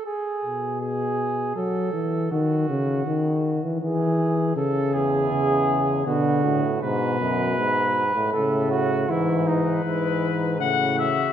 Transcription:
<<
  \new Staff \with { instrumentName = "Trumpet" } { \time 3/4 \key a \major \tempo 4 = 80 r2. | r2. | r2. | r2. |
r8 b'4. fis''8 e''8 | }
  \new Staff \with { instrumentName = "Flugelhorn" } { \time 3/4 \key a \major gis'4 gis'4 a'4 | fis'4. r8 gis'4 | a'8 gis'4. fis'4 | b'2 a'8 fis'8 |
e'8 dis'8 e'8 r8 fis'4 | }
  \new Staff \with { instrumentName = "Trombone" } { \clef bass \time 3/4 \key a \major r8 b,4. fis8 e8 | dis8 cis8 dis8. e16 e4 | cis4 cis4 d4 | b,4.~ b,16 r16 cis4 |
e4 e4 cis4 | }
  \new Staff \with { instrumentName = "Euphonium" } { \clef bass \time 3/4 \key a \major r2. | r2. | r8 e,4. b,8 a,8 | gis,8 fis,8 gis,8. a,16 a,4 |
gis,4 gis,4 a,4 | }
>>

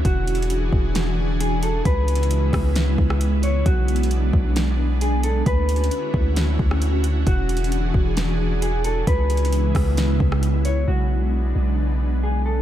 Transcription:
<<
  \new Staff \with { instrumentName = "Clean electric guitar" } { \time 4/4 \key b \dorian \tempo 4 = 133 fis'2 r4 gis'8 a'8 | b'2.~ b'8 cis''8 | fis'2 r4 gis'8 a'8 | b'2 r2 |
fis'2 r4 gis'8 a'8 | b'2.~ b'8 cis''8 | fis'2 r4 gis'8 a'8 | }
  \new Staff \with { instrumentName = "Ambient pad" } { \time 4/4 \key b \dorian << { <e d' gis'>1 | <cis gis e'>1 | <gis d'>1 | <d cis' fis'>1 |
<e d' gis'>1 | <cis gis e'>1 | <gis d'>1 | } \\ { fis'1 | b1~ | b1 | e'1 |
r1 | b1 | b1 | } >> }
  \new Staff \with { instrumentName = "808-style bass" } { \clef bass \time 4/4 \key b \dorian e,,4. e,,2~ e,,8 | cis,4. cis,4 cis,4. | b,,4. b,,2~ b,,8 | d,4 r8 d,4 d,4. |
e,,4. e,,2~ e,,8 | cis,4. cis,4 cis,4. | b,,4. b,,2~ b,,8 | }
  \new DrumStaff \with { instrumentName = "Drums" } \drummode { \time 4/4 \tuplet 3/2 { <hh bd>16 r16 r16 hh16 hh16 hh16 } hh8 bd8 <hh sn>4 hh8 hh8 | \tuplet 3/2 { <hh bd>16 r16 r16 hh16 hh16 hh16 } hh8 <hho bd ss>8 <hh sn>8 bd16 ss16 hh8 hh8 | \tuplet 3/2 { <hh bd>16 r16 r16 hh16 hh16 hh16 } hh8 bd8 <hh sn>4 hh8 hh8 | \tuplet 3/2 { <hh bd>16 r16 r16 hh16 hh16 hh16 } hh8 bd8 <hh sn>8 bd16 ss16 hh8 hh8 |
\tuplet 3/2 { <hh bd>16 r16 r16 hh16 hh16 hh16 } hh8 bd8 <hh sn>4 hh8 hh8 | \tuplet 3/2 { <hh bd>16 r16 r16 hh16 hh16 hh16 } hh8 <hho bd ss>8 <hh sn>8 bd16 ss16 hh8 hh8 | r4 r4 r4 r4 | }
>>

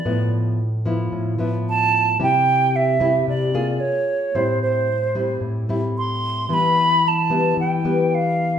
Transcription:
<<
  \new Staff \with { instrumentName = "Flute" } { \time 4/4 \key a \minor \tempo 4 = 112 d''8 r2 r8 a''4 | g''4 e''4 d''4 des''4 | c''8 c''4. r4 c'''4 | b''4 a''4 g''4 f''4 | }
  \new Staff \with { instrumentName = "Nylon-string guitar" } { \time 4/4 \key a \minor << { <f b e'>4 r8 <f b e'>4 <f b e'>4. | <g c' e' g'>4. <g c' e' g'>4 <bes f' gis'>4. | <g c' e'>4 r8 <g c' e'>4 <g c' e'>4. | <g b e'>4 r8 <g b e'>4 <g b>4. | } \\ { a,2 a,2 | c2 c4 r4 | a,2 a,2 | e2 e2 | } >> }
>>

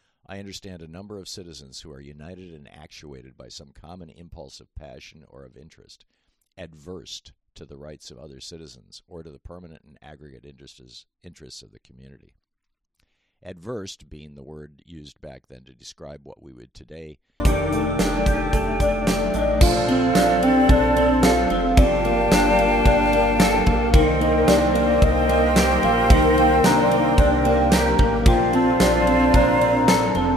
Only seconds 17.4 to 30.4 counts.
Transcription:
<<
  \new Staff \with { instrumentName = "Soft synth lead" } { \time 4/4 \key bes \major \tempo 4 = 111 r2 r8 d''4 ees''8 | f''4. g''8 a''4 f''4 | d''4 r2. | r8 ees''8 d''4 ees''4. f''8 |
g''4 bes''4 g''4 bes''8. r16 | g''8 a''4. bes''4. a''8 | }
  \new Staff \with { instrumentName = "Flute section" } { \time 4/4 \key bes \major <a' g'' d'''>1 | <a' c'' d''>1 | <g' f'' g'' a''>1 | <c' bes' c'' g''>1~ |
<c' bes' c'' g''>1 | <f' c'' d''>1 | }
  \new Staff \with { instrumentName = "Clean electric guitar" } { \time 4/4 \key bes \major <ees g'>8 a8 d'8 g'8 a8 d'8 a8 d'8 | f8 c'8 d'8 c'8 d'8 c'8 a'8 c'8 | f8 bes8 d'8 bes8 d'8 bes8 a'8 bes8 | ees8 bes8 d'8 bes4 bes8 g'8 bes8 |
ees8 bes8 d'8 bes8 d'8 bes8 g'8 bes8 | f8 c'8 d'8 c'8 d'8 c'8 a'8 c'8 | }
  \new Staff \with { instrumentName = "Analog synth bass" } { \clef bass \time 4/4 \key bes \major f,,4 f,,4 f,,4. a,,8 | bes,,4 bes,,4 bes,,4. f,,8 | g,,4 g,,4 g,,4. bes,,8 | c,4 c,4 c,4. bes,,8 |
c,4 c,4 c,4. a,,8 | bes,,4 bes,,4 bes,,4. f,,8 | }
  \new DrumStaff \with { instrumentName = "Drums" } \drummode { \time 4/4 <hh bd>8 hh8 <hh sn>8 <hh bd>8 <hh bd>8 <hh bd>8 <hh sn>8 hh8 | <cymc bd>8 cymr8 <cymr sn tamb>8 cymr8 <bd cymr>8 cymr8 <cymr sn tamb>8 cymr8 | <bd cymr>8 cymr8 <cymr sn tamb>8 cymr8 <bd cymr>8 cymr8 <cymr sn tamb>8 <bd cymr>8 | <bd cymr>8 cymr8 <cymr sn tamb>8 cymr8 <bd cymr>8 cymr8 <cymr sn tamb>8 cymr8 |
<bd cymr>8 cymr8 <cymr sn tamb>8 cymr8 <bd cymr>8 cymr8 <cymr sn tamb>8 <bd cymr>8 | <bd cymr>8 cymr8 <cymr sn tamb>8 cymr8 <bd cymr>8 cymr8 <cymr sn tamb>8 cymr8 | }
>>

